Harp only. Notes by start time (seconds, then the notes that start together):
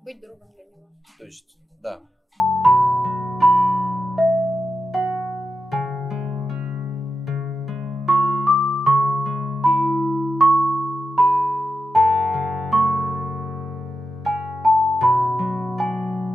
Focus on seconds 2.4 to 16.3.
Already playing: F#2 C#3 F#3 A3
2.65 B2
3.04 F#3
3.40 D4
4.94 F#4
5.72 C#3
6.10 G#3
6.49 C#4
7.27 C#3
7.68 G#3
8.08 F4
8.86 C#3
9.26 G#3
9.65 E4
11.19 G#4
11.95 F#2
12.34 C#3
12.72 A3
14.25 C#4
15.01 B2
15.39 F#3
15.78 D4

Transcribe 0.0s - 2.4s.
Быть другом для него. То есть, да,